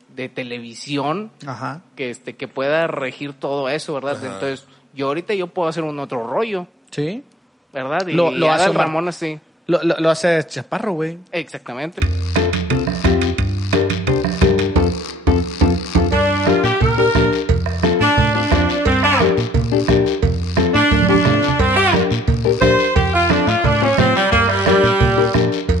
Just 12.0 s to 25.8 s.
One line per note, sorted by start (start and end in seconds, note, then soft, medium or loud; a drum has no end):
12.02 12.70 F2 medium
12.02 bombo low medium
12.02 high conga soft
12.02 high timbale medium
12.02 long guiro medium
12.36 12.48 C4 medium
12.36 12.48 F4 medium
12.36 12.48 A4 loud
12.36 bombo rim medium
12.36 high conga medium
12.36 high timbale medium
12.36 short guiro medium
12.53 high conga medium
12.53 high timbale medium
12.53 short guiro medium
12.70 12.97 C2 medium
12.70 12.82 C4 medium
12.70 12.82 F4 medium
12.70 12.83 A4 medium
12.70 high conga soft
12.70 low conga medium
12.70 high timbale medium
12.70 long guiro medium
12.87 bombo rim medium
12.87 high conga medium
13.04 13.32 F2 medium
13.04 13.28 C4 medium
13.04 13.29 F4 medium
13.04 13.29 G4 medium
13.04 bombo low medium
13.04 bombo rim medium
13.04 high conga medium
13.04 high timbale medium
13.04 short guiro medium
13.21 high timbale medium
13.21 short guiro medium
13.38 14.07 G2 loud
13.38 bombo low medium
13.38 high conga soft
13.38 high timbale medium
13.38 long guiro medium
13.73 13.85 D4 medium
13.73 13.85 G4 medium
13.73 13.85 A#4 medium
13.73 bombo rim medium
13.73 high conga medium
13.73 high timbale medium
13.73 short guiro medium
13.90 high conga medium
13.90 high timbale medium
13.90 short guiro medium
14.07 14.35 D2 medium
14.07 14.19 D4 medium
14.07 14.19 G4 medium
14.07 14.20 C5 medium
14.07 high conga soft
14.07 low conga medium
14.07 high timbale medium
14.07 long guiro medium
14.24 bombo rim medium
14.24 high conga medium
14.41 14.69 G2 medium
14.41 14.65 D4 medium
14.41 14.66 G4 medium
14.41 14.66 A#4 medium
14.41 bombo low medium
14.41 bombo rim medium
14.41 high conga medium
14.41 low conga medium
14.41 high timbale medium
14.41 low timbale medium
14.41 short guiro medium
14.58 high timbale medium
14.58 short guiro medium
14.75 14.88 F2 medium
14.75 14.87 C4 medium
14.75 14.87 F4 medium
14.75 14.87 A4 medium
14.75 bombo low medium
14.75 high conga medium
14.75 high timbale loud
14.75 long guiro loud
15.27 15.40 F2 medium
15.27 15.38 C4 medium
15.27 15.38 F4 medium
15.27 15.38 A4 medium
15.27 bombo low loud
15.27 high conga medium
15.27 high timbale medium
15.27 long guiro medium
15.61 15.74 F2 loud
15.61 15.72 C4 medium
15.61 15.72 F4 medium
15.61 15.72 A4 medium
15.61 bombo low medium
15.61 high conga loud
15.61 high timbale medium
15.61 long guiro loud
15.95 16.08 F2 medium
15.95 16.07 C4 medium
15.95 16.07 F4 medium
15.95 16.07 A4 medium
15.95 bombo low medium
15.95 high conga loud
15.95 high timbale loud
15.95 long guiro medium
16.12 16.53 G2 medium
16.12 16.45 D4 medium
16.12 bombo low medium
16.12 cowbell loud
16.12 high conga soft
16.12 long guiro medium
16.46 16.65 D4 medium
16.46 16.63 F4 medium
16.46 16.65 G4 medium
16.46 16.65 A#4 medium
16.46 bombo rim medium
16.46 high conga medium
16.46 short guiro medium
16.63 16.71 A#2 medium
16.63 16.80 G4 medium
16.63 short guiro medium
16.80 17.08 A#2 medium
16.80 16.97 A#4 medium
16.80 bombo low medium
16.80 cowbell medium
16.80 high conga soft
16.80 low conga medium
16.80 long guiro medium
16.97 17.04 D4 medium
16.97 17.04 G4 medium
16.97 17.04 A#4 medium
16.97 17.31 A#4 medium
17.15 17.29 A#2 medium
17.15 17.39 D4 medium
17.15 17.39 G4 medium
17.15 17.39 A#4 medium
17.15 bombo low medium
17.15 bombo rim medium
17.15 high conga medium
17.15 short guiro medium
17.33 short guiro medium
17.49 17.90 F2 medium
17.49 bombo low medium
17.49 cowbell loud
17.49 high conga soft
17.49 low conga medium
17.49 long guiro medium
17.66 bombo rim medium
17.83 18.01 C4 medium
17.83 18.01 F4 medium
17.83 18.02 A4 loud
17.83 bombo rim medium
17.83 high conga medium
17.83 short guiro medium
18.00 18.07 A2 medium
18.00 18.34 D4 loud
18.00 short guiro medium
18.17 18.45 A2 medium
18.17 bombo low medium
18.17 cowbell medium
18.17 high conga soft
18.17 low conga medium
18.17 long guiro medium
18.35 18.41 C4 medium
18.35 18.85 D4 medium
18.35 18.41 F4 medium
18.35 18.41 C5 medium
18.51 18.65 F2 medium
18.51 18.76 C4 medium
18.51 18.76 F4 medium
18.51 18.76 C5 medium
18.51 bombo low medium
18.51 bombo rim medium
18.51 high conga medium
18.51 low timbale medium
18.51 short guiro medium
18.69 short guiro medium
18.85 19.27 G2 loud
18.85 19.03 C4 medium
18.85 bombo low medium
18.85 cowbell loud
18.85 high conga soft
18.85 long guiro medium
19.03 19.20 D4 medium
19.03 bombo rim medium
19.20 19.38 D4 medium
19.20 19.38 G4 medium
19.20 19.39 A#4 medium
19.20 bombo rim medium
19.20 high conga medium
19.20 short guiro medium
19.37 19.44 A#2 medium
19.37 short guiro medium
19.54 19.82 A#2 loud
19.54 bombo low medium
19.54 cowbell medium
19.54 high conga soft
19.54 low conga medium
19.54 long guiro medium
19.72 19.78 D4 medium
19.72 19.78 G4 medium
19.72 19.78 A4 medium
19.88 20.02 A#2 medium
19.88 20.12 D4 medium
19.88 20.13 G4 medium
19.88 20.13 A#4 medium
19.88 bombo low medium
19.88 bombo rim medium
19.88 high conga medium
19.88 short guiro medium
20.06 short guiro medium
20.22 20.64 F2 loud
20.22 bombo low medium
20.22 cowbell loud
20.22 high conga soft
20.22 low conga medium
20.22 long guiro medium
20.57 20.75 C4 medium
20.57 20.75 F4 medium
20.57 20.75 A4 loud
20.57 bombo rim medium
20.57 high conga medium
20.57 short guiro medium
20.74 20.81 A2 loud
20.74 21.07 D4 loud
20.74 short guiro medium
20.91 21.19 A2 medium
20.91 bombo low medium
20.91 cowbell medium
20.91 high conga medium
20.91 long guiro medium
21.03 high conga medium
21.08 21.14 C4 medium
21.08 21.58 D4 medium
21.08 21.14 F4 medium
21.08 21.14 G4 medium
21.14 high conga medium
21.25 21.39 A2 medium
21.25 21.49 C4 medium
21.25 21.49 F4 medium
21.25 21.49 A4 medium
21.25 bombo rim medium
21.25 low conga loud
21.25 low timbale medium
21.25 short guiro medium
21.43 short guiro medium
21.48 low conga medium
21.59 22.00 G2 loud
21.59 21.76 C4 medium
21.59 bombo low medium
21.59 cowbell loud
21.59 high conga soft
21.59 long guiro medium
21.76 21.93 G4 medium
21.76 bombo rim medium
21.93 22.12 D4 medium
21.93 22.12 G4 medium
21.93 22.12 A#4 medium
21.93 bombo rim medium
21.93 high conga medium
21.93 short guiro medium
22.11 22.18 A#2 medium
22.11 short guiro medium
22.28 22.55 A#2 medium
22.28 bombo low medium
22.28 cowbell medium
22.28 high conga soft
22.28 low conga medium
22.28 long guiro medium
22.44 22.51 D4 medium
22.44 22.51 G4 medium
22.44 22.51 A#4 loud
22.61 22.75 A#2 medium
22.61 22.86 D4 medium
22.61 22.86 G4 medium
22.61 22.86 A#4 medium
22.61 22.95 C5 loud
22.61 bombo low medium
22.61 bombo rim medium
22.61 high conga medium
22.61 low timbale medium
22.61 short guiro medium
22.79 short guiro medium
22.96 23.37 F2 loud
22.96 23.12 G4 medium
22.96 bombo low medium
22.96 cowbell loud
22.96 high conga soft
22.96 low conga medium
22.96 long guiro medium
23.14 23.30 F4 loud
23.30 23.48 C4 medium
23.30 23.47 D4 medium
23.30 23.48 F4 medium
23.30 23.48 A4 medium
23.30 bombo rim medium
23.30 high conga medium
23.30 short guiro medium
23.47 23.54 A2 loud
23.47 23.64 F4 medium
23.47 short guiro medium
23.64 23.91 A2 loud
23.64 23.81 D4 medium
23.64 bombo low medium
23.64 cowbell medium
23.64 high conga soft
23.64 low conga medium
23.64 long guiro medium
23.81 23.87 C4 medium
23.81 23.98 C#4 loud
23.81 23.87 F4 medium
23.81 23.88 C5 medium
23.97 24.12 A2 medium
23.97 24.22 C4 medium
23.97 24.15 C4 medium
23.97 24.22 F4 medium
23.97 24.22 C5 medium
23.97 bombo rim medium
23.97 high conga medium
23.97 low conga medium
23.97 low timbale medium
23.97 short guiro medium
24.16 24.32 G3 loud
24.16 short guiro medium
24.31 24.73 G2 loud
24.31 24.48 A#3 medium
24.31 bombo low medium
24.31 cowbell loud
24.31 high conga soft
24.31 long guiro medium
24.48 24.65 G3 loud
24.48 bombo rim medium
24.66 25.32 G3 loud
24.66 24.84 D4 medium
24.66 24.84 G4 medium
24.66 24.85 A#4 medium
24.66 bombo rim medium
24.66 high conga medium
24.66 short guiro medium
24.83 24.90 A#2 loud
24.83 short guiro medium
25.00 25.28 A#2 loud
25.00 bombo low medium
25.00 cowbell medium
25.00 high conga soft
25.00 low conga medium
25.00 long guiro medium
25.17 25.23 D4 medium
25.17 25.24 G4 medium
25.17 25.24 A#4 medium
25.34 25.48 A#2 medium
25.34 25.58 D4 medium
25.34 25.59 G4 medium
25.34 25.59 A#4 medium
25.34 bombo rim medium
25.34 high conga medium
25.34 short guiro medium
25.52 short guiro medium
25.68 25.80 F2 loud
25.68 bombo low medium
25.68 cowbell loud
25.68 high conga soft
25.68 long guiro medium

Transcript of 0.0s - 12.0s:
de televisión Ajá. que este, que pueda regir todo eso, ¿verdad? Ajá. Entonces, yo ahorita yo puedo hacer un otro rollo, Sí. ¿verdad? Y, Lo- lo y hace. Ramón así. Lo, lo, lo hace Chaparro, güey. Exactamente.